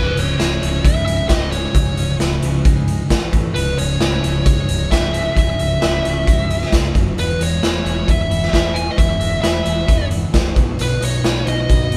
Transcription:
Already playing: picked electric bass C#1, clean electric guitar C#2, lead electric guitar B4
0.15 picked electric bass C#1, clean electric guitar C#3, lead electric guitar C#5, closed hi-hat
0.39 picked electric bass C#1, clean electric guitar E4, snare, closed hi-hat
0.61 picked electric bass C#1, clean electric guitar C#3, closed hi-hat
0.84 picked electric bass C#1, clean electric guitar G#3, lead electric guitar E5, kick, closed hi-hat
1.06 picked electric bass C#1, clean electric guitar G#2, lead electric guitar E5, closed hi-hat
1.29 picked electric bass C#1, clean electric guitar C#3, lead electric guitar D#5, kick, snare, closed hi-hat
1.51 clean electric guitar G#3, lead electric guitar C#5, closed hi-hat
1.74 picked electric bass C#1, clean electric guitar C#2, kick, closed hi-hat
1.97 picked electric bass C#1, clean electric guitar C#3, closed hi-hat
2.19 picked electric bass C#1, clean electric guitar E4, snare, closed hi-hat
2.42 picked electric bass C#1, clean electric guitar C#3, closed hi-hat
2.64 picked electric bass C#1, clean electric guitar G#3, kick, closed hi-hat
2.87 clean electric guitar G#2, closed hi-hat
3.09 picked electric bass A1, clean electric guitar A2, kick, snare, closed hi-hat
3.32 picked electric bass A1, clean electric guitar A2, kick, closed hi-hat
3.54 picked electric bass C#1, clean electric guitar C#2, lead electric guitar B4, closed hi-hat
3.77 picked electric bass C#1, clean electric guitar C#3, lead electric guitar C#5, closed hi-hat
4.01 picked electric bass C#1, clean electric guitar E4, snare, closed hi-hat
4.23 picked electric bass C#1, clean electric guitar C#3, closed hi-hat
4.45 picked electric bass C#1, clean electric guitar G#3, lead electric guitar C#5, kick, closed hi-hat
4.68 picked electric bass C#1, clean electric guitar G#2, closed hi-hat
4.90 picked electric bass C#1, clean electric guitar C#3, lead electric guitar E5, kick, snare, closed hi-hat
5.12 clean electric guitar G#3, closed hi-hat
5.36 picked electric bass C#1, clean electric guitar C#2, lead electric guitar E5, kick, closed hi-hat
5.59 picked electric bass C#1, clean electric guitar C#3, closed hi-hat
5.81 picked electric bass C#1, clean electric guitar E4, snare, closed hi-hat
6.04 picked electric bass C#1, clean electric guitar C#3, closed hi-hat
6.27 picked electric bass C#1, clean electric guitar G#3, kick, closed hi-hat
6.50 clean electric guitar G#2, closed hi-hat
6.62 snare
6.72 picked electric bass C#2, clean electric guitar C#3, kick, snare, closed hi-hat
6.95 picked electric bass F#1, clean electric guitar F#2, kick, closed hi-hat
7.17 picked electric bass E1, clean electric guitar E2, lead electric guitar B4, closed hi-hat
7.39 picked electric bass E1, clean electric guitar G#3, lead electric guitar C#5, closed hi-hat
7.63 picked electric bass E1, clean electric guitar E4, snare, closed hi-hat
7.84 picked electric bass E1, clean electric guitar G#3, closed hi-hat
8.07 picked electric bass E1, clean electric guitar B3, lead electric guitar E5, kick, closed hi-hat
8.30 picked electric bass E1, clean electric guitar E3, closed hi-hat
8.43 snare
8.53 picked electric bass E1, clean electric guitar G#3, lead electric guitar E5, kick, snare, closed hi-hat
8.74 clean electric guitar B3, lead electric guitar G#5, closed hi-hat
8.91 lead electric guitar D#5
8.98 picked electric bass E1, clean electric guitar E2, lead electric guitar E5, kick, closed hi-hat
9.20 picked electric bass E1, clean electric guitar G#3, closed hi-hat
9.42 picked electric bass E1, clean electric guitar E4, lead electric guitar E5, snare, closed hi-hat
9.65 picked electric bass E1, clean electric guitar G#3, closed hi-hat
9.88 picked electric bass E1, clean electric guitar B3, kick, closed hi-hat
10.10 clean electric guitar E3, closed hi-hat
10.33 picked electric bass C#1, clean electric guitar G#3, kick, snare, closed hi-hat
10.56 picked electric bass B1, clean electric guitar B2, kick, closed hi-hat
10.79 picked electric bass B1, clean electric guitar B2, lead electric guitar B4, closed hi-hat
11.01 picked electric bass B1, clean electric guitar D#4, lead electric guitar C#5, closed hi-hat
11.24 picked electric bass B1, clean electric guitar B4, snare, closed hi-hat
11.46 picked electric bass B1, clean electric guitar D#4, lead electric guitar D#5, closed hi-hat
11.69 picked electric bass B1, clean electric guitar F#4, kick, closed hi-hat
11.92 picked electric bass B1, clean electric guitar B3, closed hi-hat

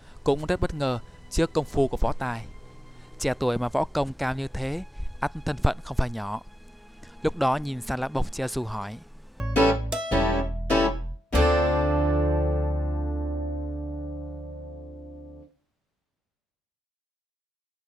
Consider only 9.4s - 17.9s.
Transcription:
Already playing: upright bass A1, steel-string acoustic guitar C#5
9.56 steel-string acoustic guitar E3 G3 C#4 E4 A4
9.92 steel-string acoustic guitar E5
10.11 upright bass E1, steel-string acoustic guitar E3 G3 C#4 E4 A4
10.70 steel-string acoustic guitar E3 G3 C#4 E4 A4
11.32 upright bass D2, steel-string acoustic guitar D3 F3 C4 D4 A4 D5

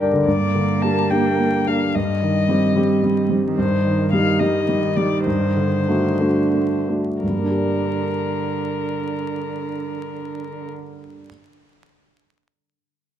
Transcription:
Already playing: grand piano G2 D3 A#3 A#4 D5 A#5
0.00 grand piano D4
0.13 grand piano D3
0.27 grand piano G2, cello A#3, violin D5
0.55 grand piano D3
0.82 grand piano A#3 D4 G4, violin A5
1.10 grand piano A#3 D4 G4, violin G5
1.39 grand piano A#3
1.67 grand piano A#3 D4 G4, violin F5
1.94 grand piano G2, cello G3, violin D#5
2.22 grand piano D#3
2.49 grand piano G3 C4 G4
2.76 grand piano G3 C4 G4
3.03 grand piano G3
3.30 grand piano G3 C4 G4
3.57 grand piano G2, cello D#3, violin C5
3.85 grand piano D#3
4.12 grand piano G3 D#4 G4, violin F5
4.40 grand piano G3 D#4 G4, violin D#5
4.69 grand piano G3
4.97 grand piano G3 D#4 G4, violin D5
5.26 grand piano G2, violin C5
5.56 grand piano D3
5.88 grand piano A3 D4 F#4
6.20 cello D3, grand piano A3 D4 F#4
6.54 grand piano A3
6.89 grand piano A3 D4 F#4
7.22 grand piano G2, cello D3, violin A#4
7.30 grand piano G3
7.37 grand piano A#3
7.44 grand piano D4
7.51 grand piano G4
7.58 grand piano D5

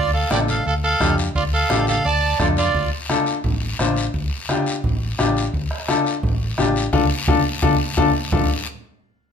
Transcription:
Already playing: fingered electric bass D2, trumpet F4, accordion D5
0.14 trumpet A4, accordion F5
0.30 fingered electric bass A1, upright piano D4 F4 A4, trumpet D5, accordion G5, bombo rim, high conga, short guiro
0.48 trumpet A4, accordion F5, high conga, short guiro
0.66 fingered electric bass D2, trumpet A4, accordion F5, long guiro
0.83 trumpet A4, accordion F5, high conga
1.00 fingered electric bass F2, upright piano D4 F4 G4, bombo low, bombo rim, high conga, short guiro
1.18 short guiro
1.35 fingered electric bass D2, trumpet F4, accordion D5, bombo low, long guiro
1.54 trumpet A4, accordion F5
1.70 fingered electric bass A1, upright piano D4 F4 G4, bombo rim, high conga, short guiro
1.87 trumpet A4, accordion F5, high conga, short guiro
2.05 fingered electric bass D2, trumpet D5, accordion A5, long guiro
2.22 high conga
2.39 fingered electric bass F2, upright piano D4 F4 A4, trumpet F4, accordion D5, bombo low, bombo rim, high conga, low conga, short guiro
2.57 trumpet F4, accordion D5, high conga, short guiro
2.74 fingered electric bass D2, bombo low, high conga, long guiro
3.09 upright piano D4 F4 A4, bombo rim, high conga, short guiro
3.26 short guiro
3.44 fingered electric bass A1, bombo low, high conga, low conga, long guiro
3.79 fingered electric bass A1, upright piano D4 F4 C5, bombo rim, high conga, short guiro
3.96 short guiro
4.14 fingered electric bass D2, bombo low, high conga, long guiro
4.49 upright piano D4 F4 G4, bombo rim, high conga, short guiro
4.66 short guiro
4.84 fingered electric bass A1, bombo low, high conga, low conga, long guiro
5.19 fingered electric bass A1, upright piano D4 F4 G4, bombo rim, high conga, short guiro
5.37 short guiro
5.54 fingered electric bass D2, bombo low, high conga, long guiro
5.71 bombo rim
5.88 upright piano D4 F4 A4, bombo rim, high conga, short guiro
6.06 short guiro
6.23 fingered electric bass A1, bombo low, high conga, low conga, long guiro
6.58 fingered electric bass A1, upright piano D4 F4 G4, bombo rim, high conga, short guiro
6.76 short guiro
6.93 fingered electric bass D2, upright piano D4 F4 A4, bombo low, high conga, long guiro
7.28 fingered electric bass D2, upright piano D4 F4 A4, bombo low, high conga, long guiro
7.62 fingered electric bass D2, upright piano D4 F4 A4, bombo low, high conga, long guiro
7.97 fingered electric bass D2, upright piano D4 F4 A4, bombo low, high conga, long guiro
8.32 fingered electric bass D2, upright piano D4 F4 A4, bombo low, low conga, long guiro

